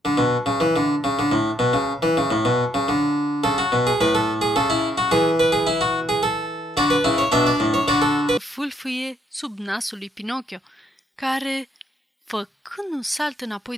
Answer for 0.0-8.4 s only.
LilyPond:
<<
  \new Staff \with { instrumentName = "Harpsichord" } { \time 3/4 \key d \major \tempo 4 = 107 r2. | r2. | a'16 fis'8 gis'16 b'16 a'8 gis'16 a'16 e'8 fis'16 | gis'8 b'16 gis'16 e'16 fis'8 gis'16 a'4 |
fis'8 e'8 d'4 fis'4 | }
  \new Staff \with { instrumentName = "Harpsichord" } { \clef bass \time 3/4 \key d \major << { d16 b,8 cis16 e16 d8 cis16 d16 a,8 b,16 | cis8 e16 cis16 a,16 b,8 cis16 d4 | r2. | r2. |
d''16 b'8 cis''16 e''16 d''8 cis''16 d''16 a'8 b'16 | } \\ { r2. | r2. | cis8 b,8 a,4 cis4 | e2. |
d8 cis8 b,8 a,8 d4 | } >> }
>>